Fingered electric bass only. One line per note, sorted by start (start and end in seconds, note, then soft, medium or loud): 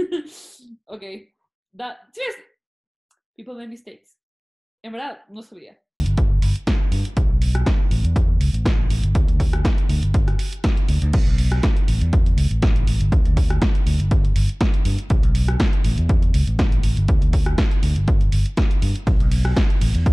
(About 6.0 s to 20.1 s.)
6.06 6.38 G1 medium
6.42 6.52 G1 medium
6.92 7.02 G2 medium
7.17 7.27 B1 loud
7.30 7.62 B1 loud
7.91 8.01 A1 medium
8.04 8.36 E2 medium
8.40 8.50 C#2 loud
8.53 8.86 A1 medium
8.90 9.00 A1 medium
9.03 9.12 G1 loud
9.15 9.25 D2 loud
9.28 9.60 D2 loud
9.89 9.99 D2 medium
10.03 10.35 G1 medium
10.89 10.99 D2 loud
11.02 11.11 D2 loud
11.14 11.24 B1 loud
11.27 11.59 B1 loud
11.88 11.98 A1 medium
12.01 12.33 E2 medium
12.37 12.47 C#2 loud
12.51 12.82 A1 loud
12.87 12.97 A1 medium
13.00 13.09 G1 loud
13.12 13.22 D2 loud
13.25 13.57 D2 loud
13.86 13.96 D2 medium
14.00 14.31 G1 medium
14.36 14.46 G1 loud
14.85 14.95 G2 medium
15.10 15.20 B1 loud
15.23 15.55 B1 loud
15.84 15.95 A1 medium
15.98 16.30 E2 medium
16.34 16.44 C#2 loud
16.47 16.79 A1 loud
16.84 16.94 A1 medium
16.97 17.06 G1 loud
17.09 17.19 D2 loud
17.22 17.54 D2 loud
17.83 17.93 D2 medium
17.96 18.28 G1 medium
18.33 18.43 G1 loud
18.82 18.92 G2 loud
19.07 19.17 B1 loud
19.20 19.52 B1 loud
19.81 19.91 A1 medium
19.94 20.12 E2 medium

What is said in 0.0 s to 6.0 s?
okay. That, es- People make mistakes. En verdad, no sabía.